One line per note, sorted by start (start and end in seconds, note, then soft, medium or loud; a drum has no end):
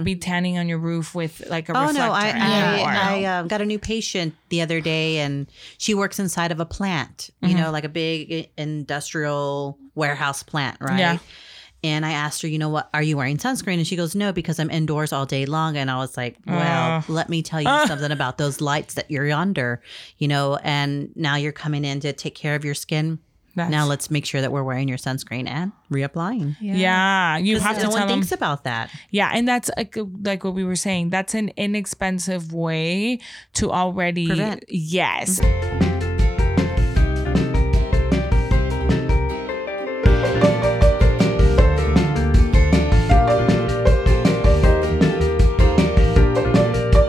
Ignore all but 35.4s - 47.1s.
35.41 35.67 F1 medium
35.41 35.71 F3 medium
35.41 35.72 C4 medium
35.41 35.71 F4 medium
35.41 35.69 A4 medium
35.41 35.61 A4 medium
35.41 35.62 C5 medium
35.41 kick loud
35.41 closed hi-hat medium
35.62 35.82 F4 medium
35.62 35.81 A4 medium
35.62 closed hi-hat medium
35.70 35.80 F1 medium
35.70 36.19 C4 soft
35.70 36.18 F4 medium
35.70 36.19 A4 medium
35.81 35.98 F2 medium
35.81 36.01 C4 medium
35.81 36.01 G4 medium
35.81 snare loud
35.81 closed hi-hat medium
36.01 36.25 F1 medium
36.01 36.38 F4 medium
36.01 36.37 A4 medium
36.01 closed hi-hat medium
36.18 36.37 F3 medium
36.18 36.38 C4 medium
36.18 36.39 F4 medium
36.18 36.40 A4 medium
36.18 kick medium
36.18 closed hi-hat medium
36.38 36.71 F1 medium
36.38 36.68 F3 medium
36.38 36.68 C4 medium
36.38 36.68 F4 medium
36.38 36.59 G4 soft
36.38 36.66 A4 medium
36.38 36.58 A#4 medium
36.38 kick medium
36.38 closed hi-hat medium
36.57 36.76 A4 medium
36.57 36.78 C5 medium
36.57 snare loud
36.57 closed hi-hat medium
36.67 36.94 C4 soft
36.67 36.96 F4 medium
36.67 36.96 A4 medium
36.77 36.94 A#1 medium
36.77 36.97 F4 medium
36.77 36.96 A4 medium
36.77 kick medium
36.77 open hi-hat medium
36.95 37.21 C2 medium
36.95 37.25 C3 medium
36.95 37.25 G3 medium
36.95 37.25 C4 medium
36.95 37.26 D#4 medium
36.95 37.24 D#4 medium
36.95 37.24 G4 medium
36.95 37.25 G4 medium
36.95 kick loud
36.95 closed hi-hat medium
37.16 closed hi-hat medium
37.25 37.35 C2 medium
37.25 37.74 C4 soft
37.25 37.36 D4 medium
37.25 37.74 D#4 soft
37.25 37.35 F4 medium
37.25 37.76 G4 soft
37.35 37.52 C3 medium
37.35 37.55 D#4 medium
37.35 37.55 A4 medium
37.35 snare loud
37.35 closed hi-hat medium
37.54 37.79 C2 medium
37.54 37.91 G4 soft
37.54 37.91 A#4 medium
37.54 kick medium
37.54 closed hi-hat medium
37.73 37.93 C3 medium
37.73 37.92 G3 medium
37.73 37.94 C4 medium
37.73 37.94 D#4 medium
37.73 37.94 G4 medium
37.73 kick medium
37.73 closed hi-hat medium
37.93 38.26 C2 medium
37.93 38.22 G3 soft
37.93 38.23 C4 medium
37.93 38.22 D#4 medium
37.93 38.21 G4 medium
37.93 38.13 A4 medium
37.93 38.12 C5 medium
37.93 kick medium
37.93 closed hi-hat medium
38.12 38.31 G4 soft
38.12 38.31 D5 medium
38.12 snare loud
38.12 closed hi-hat medium
38.22 38.52 C4 soft
38.22 38.52 D#4 soft
38.22 38.51 G4 medium
38.31 38.48 A#1 medium
38.31 38.51 G4 medium
38.31 38.51 A#4 medium
38.31 kick medium
38.31 open hi-hat medium
38.51 38.75 C2 loud
38.51 38.81 C3 medium
38.51 38.81 G3 medium
38.51 38.81 C4 medium
38.51 38.81 D#4 medium
38.51 38.71 G4 medium
38.51 38.79 G4 medium
38.51 38.71 C5 medium
38.51 kick medium
38.51 closed hi-hat medium
38.70 38.90 G4 soft
38.70 38.90 A#4 medium
38.70 closed hi-hat medium
38.80 38.88 C2 medium
38.80 39.29 C4 soft
38.80 39.29 D#4 soft
38.80 39.31 G4 medium
38.89 39.06 C3 medium
38.89 39.10 D#4 medium
38.89 39.09 A4 medium
38.89 snare medium
38.89 closed hi-hat medium
39.09 39.25 C2 medium
39.09 39.46 G4 soft
39.09 39.45 A#4 medium
39.09 kick medium
39.09 closed hi-hat medium
39.29 39.48 C3 medium
39.29 39.47 G3 medium
39.29 39.48 C4 medium
39.29 39.49 D#4 medium
39.29 39.49 G4 medium
39.49 39.77 G3 medium
39.49 39.77 C4 medium
39.49 39.78 D#4 medium
39.49 39.77 G4 medium
39.49 39.68 A4 medium
39.49 39.67 C5 medium
39.67 39.87 G4 medium
39.67 39.86 D5 medium
39.78 40.07 C4 soft
39.78 40.07 D#4 soft
39.78 40.06 G4 medium
39.87 40.06 A4 soft
39.87 40.05 C5 medium
40.03 40.30 A#1 loud
40.03 40.23 F3 medium
40.03 41.55 A#3 medium
40.03 40.24 A#3 medium
40.03 41.55 D4 medium
40.03 40.33 D4 medium
40.03 41.56 F4 medium
40.03 40.33 G4 medium
40.03 41.56 G4 medium
40.03 40.24 A#4 loud
40.03 kick loud
40.03 crash loud
40.09 40.25 D4 medium
40.09 40.26 G4 medium
40.23 40.53 F3 medium
40.23 40.54 A#3 medium
40.23 40.52 D4 medium
40.23 40.43 C5 medium
40.23 closed hi-hat medium
40.27 40.51 G4 medium
40.34 40.42 A#1 loud
40.34 40.45 D4 medium
40.34 40.44 F4 medium
40.41 40.60 A#2 loud
40.41 40.63 F4 medium
40.41 40.63 A4 medium
40.41 40.61 D5 loud
40.41 snare loud
40.41 closed hi-hat loud
40.52 40.79 F3 soft
40.52 40.80 A#3 medium
40.52 40.81 D4 medium
40.52 40.81 G4 medium
40.62 40.87 A#1 loud
40.62 41.00 G4 medium
40.62 40.99 A#4 medium
40.62 40.79 D5 loud
40.62 closed hi-hat medium
40.81 40.99 F3 medium
40.81 40.99 A#3 medium
40.81 41.00 D4 medium
40.81 41.00 G4 medium
40.81 41.01 D5 loud
40.81 kick loud
40.81 closed hi-hat loud
40.99 41.33 A#1 loud
40.99 41.17 A#2 medium
40.99 41.18 D3 medium
40.99 41.18 F3 medium
40.99 41.18 A#3 medium
40.99 41.19 D4 medium
40.99 41.19 G4 medium
40.99 41.21 A4 medium
40.99 41.60 A#4 loud
40.99 41.20 C5 medium
40.99 kick loud
40.99 closed hi-hat medium
41.19 41.58 A#2 medium
41.19 42.52 D3 medium
41.19 41.57 F3 medium
41.19 41.57 A#3 medium
41.19 41.58 D4 medium
41.19 41.58 G4 medium
41.19 41.38 A#4 medium
41.19 41.39 D5 medium
41.19 snare loud
41.19 closed hi-hat loud
41.39 41.55 C2 loud
41.39 41.59 G4 medium
41.39 41.58 A#4 medium
41.39 kick medium
41.39 open hi-hat medium
41.57 41.83 D2 loud
41.57 41.75 F3 medium
41.57 43.08 A3 medium
41.57 41.77 D4 medium
41.57 43.08 D4 medium
41.57 41.77 F4 medium
41.57 43.09 F4 medium
41.57 41.77 A4 medium
41.57 41.78 A4 medium
41.57 43.09 A4 medium
41.57 41.78 C5 loud
41.57 kick loud
41.57 closed hi-hat medium
41.76 42.06 F3 medium
41.76 42.06 D4 medium
41.76 42.06 F4 medium
41.76 41.97 G4 medium
41.76 42.50 A4 medium
41.76 42.05 A4 medium
41.76 41.96 A#4 medium
41.76 closed hi-hat medium
41.87 41.95 D2 loud
41.96 42.13 D3 loud
41.96 42.16 F4 medium
41.96 42.16 A4 medium
41.96 snare loud
41.96 closed hi-hat loud
42.06 42.34 D4 soft
42.06 42.35 F4 medium
42.06 42.35 A4 medium
42.15 42.40 D2 medium
42.15 42.51 A#3 medium
42.15 42.52 G4 medium
42.15 closed hi-hat medium
42.34 42.52 F3 medium
42.34 42.53 D4 medium
42.34 42.53 F4 medium
42.34 42.53 A4 medium
42.34 kick loud
42.34 closed hi-hat loud
42.53 42.86 D2 loud
42.53 42.72 D3 medium
42.53 42.72 F3 medium
42.53 42.73 D4 medium
42.53 42.73 F4 medium
42.53 42.73 A4 loud
42.53 42.73 A4 medium
42.53 42.72 C5 medium
42.53 kick loud
42.53 closed hi-hat medium
42.73 43.11 D3 medium
42.73 43.11 F3 medium
42.73 43.12 D4 loud
42.73 43.12 F4 loud
42.73 42.91 A4 medium
42.73 43.12 A4 loud
42.73 42.92 D5 medium
42.73 snare loud
42.73 closed hi-hat medium
42.92 43.08 A1 medium
42.92 43.11 F4 medium
42.92 43.11 A4 medium
42.92 kick loud
42.92 open hi-hat medium
43.09 43.35 A#1 loud
43.09 43.28 F3 medium
43.09 44.61 A#3 medium
43.09 43.29 A#3 medium
43.09 43.38 D4 medium
43.09 44.62 D4 medium
43.09 43.31 F4 medium
43.09 44.62 F4 medium
43.09 43.38 G4 medium
43.09 43.30 F5 loud
43.09 kick loud
43.09 closed hi-hat loud
43.13 44.62 G4 medium
43.13 43.32 G4 medium
43.27 43.59 F3 medium
43.27 43.59 A#3 medium
43.27 43.88 D5 loud
43.27 closed hi-hat medium
43.32 43.59 F4 medium
43.32 43.58 G4 medium
43.39 43.48 A#1 loud
43.39 43.49 D4 medium
43.39 43.48 F4 medium
43.48 43.65 A#2 loud
43.48 43.69 F4 medium
43.48 43.68 A4 medium
43.48 snare loud
43.48 closed hi-hat medium
43.59 43.86 F3 soft
43.59 43.88 A#3 soft
43.59 43.88 F4 medium
43.59 43.88 G4 medium
43.67 43.92 A#1 medium
43.67 44.05 G4 medium
43.67 44.04 A#4 medium
43.67 closed hi-hat loud
43.85 44.07 F3 medium
43.85 44.07 A#3 medium
43.85 44.46 C5 loud
43.85 kick loud
43.85 closed hi-hat medium
43.89 44.08 F4 medium
43.89 44.08 G4 medium
44.06 44.39 A#1 medium
44.06 44.24 A#2 medium
44.06 44.24 D3 medium
44.06 44.25 F3 medium
44.06 44.25 A#3 medium
44.06 44.25 F4 medium
44.06 44.26 G4 medium
44.06 44.26 A4 medium
44.06 44.25 C5 medium
44.06 kick loud
44.06 closed hi-hat medium
44.25 44.64 A#2 medium
44.25 44.64 D3 medium
44.25 44.62 F3 loud
44.25 44.63 A#3 medium
44.25 44.64 F4 medium
44.25 44.65 G4 medium
44.25 44.43 A#4 medium
44.25 44.45 D5 medium
44.25 snare loud
44.25 closed hi-hat loud
44.44 44.61 D2 medium
44.44 44.63 G4 medium
44.44 44.64 A#4 medium
44.44 44.64 D5 loud
44.44 kick medium
44.44 open hi-hat medium
44.62 44.88 D#2 loud
44.62 44.80 F3 medium
44.62 45.57 A#3 medium
44.62 44.82 A#3 medium
44.62 45.57 D#4 medium
44.62 44.83 F4 medium
44.62 45.58 F4 medium
44.62 44.83 G4 medium
44.62 45.58 G4 medium
44.62 44.83 G4 medium
44.62 44.83 C5 loud
44.62 44.99 D#5 medium
44.62 kick loud
44.62 closed hi-hat medium
44.82 45.11 F3 medium
44.82 45.12 A#3 medium
44.82 45.12 F4 medium
44.82 45.02 G4 medium
44.82 45.10 G4 medium
44.82 45.02 A#4 medium
44.82 closed hi-hat medium
44.91 45.00 D#2 loud
45.01 45.18 D#3 loud
45.01 45.21 F4 medium
45.01 45.20 A4 loud
45.01 snare loud
45.01 closed hi-hat medium
45.11 45.39 A#3 medium
45.11 45.40 F4 medium
45.11 45.40 G4 medium
45.20 45.45 D#2 medium
45.20 45.57 G4 medium
45.20 45.57 A#4 medium
45.20 closed hi-hat medium
45.39 45.58 F3 medium
45.39 45.58 A#3 medium
45.39 45.59 F4 medium
45.39 45.59 G4 medium
45.39 kick loud
45.39 closed hi-hat loud
45.59 45.91 D#2 loud
45.59 45.77 D#3 medium
45.59 45.78 F3 medium
45.59 46.15 A#3 medium
45.59 45.78 A#3 medium
45.59 46.17 D#4 medium
45.59 45.78 F4 medium
45.59 46.16 F4 medium
45.59 46.17 G4 medium
45.59 45.79 G4 medium
45.59 45.79 A4 medium
45.59 45.78 C5 medium
45.59 kick loud
45.59 closed hi-hat medium
45.78 46.16 D#3 loud
45.78 46.16 F3 medium
45.78 46.16 A#3 loud
45.78 46.18 F4 medium
45.78 46.17 G4 loud
45.78 45.97 A#4 medium
45.78 45.98 D5 medium
45.78 snare loud
45.78 closed hi-hat loud
45.97 46.14 A1 loud
45.97 46.16 G4 medium
45.97 46.17 A#4 medium
45.97 kick loud
45.97 open hi-hat medium
46.16 46.41 A#1 loud
46.16 46.33 F3 medium
46.16 47.08 A#3 medium
46.16 46.34 A#3 medium
46.16 47.08 D4 medium
46.16 46.44 D4 medium
46.16 47.08 F4 medium
46.16 46.36 F4 medium
46.16 46.44 G4 loud
46.16 47.08 G4 medium
46.16 46.36 G4 medium
46.16 46.21 A#4 loud
46.16 kick loud
46.16 closed hi-hat medium
46.35 46.64 F3 medium
46.35 46.64 A#3 medium
46.35 46.64 F4 medium
46.35 46.63 G4 medium
46.35 46.41 C5 medium
46.35 closed hi-hat medium
46.45 46.54 A#1 loud
46.45 46.55 D4 medium
46.45 46.55 F4 medium
46.54 46.71 A#2 loud
46.54 46.74 F4 medium
46.54 46.73 A4 medium
46.54 46.93 D5 loud
46.54 snare loud
46.54 closed hi-hat medium
46.64 46.91 F3 medium
46.64 46.92 A#3 medium
46.64 46.93 F4 soft
46.64 46.93 G4 medium
46.74 46.98 A#1 loud
46.74 47.08 G4 medium
46.74 47.08 A#4 medium
46.74 closed hi-hat medium
46.92 47.08 F3 medium
46.92 47.08 A#3 medium
46.92 47.08 F4 medium
46.92 47.08 G4 medium
46.92 47.08 D5 loud
46.92 kick loud
46.92 closed hi-hat loud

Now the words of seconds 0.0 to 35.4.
be tanning on your roof with like a Oh reflector no, I anymore. I, I uh, got a new patient the other day, and she works inside of a plant, you Mm-hmm. know, like a big industrial warehouse plant, right? Yeah. And I asked her, you know what, are you wearing sunscreen? And she goes, no, because I'm indoors all day long. And I was like, well, Uh. let me tell you something about those lights that you're under, you know, and now you're coming in to take care of your skin. That's- now let's make sure that we're wearing your sunscreen and reapplying. yeah. you have to no tell one them. thinks about that. Yeah, and that's like, like what we were saying. That's an inexpensive way to already Prevent. yes,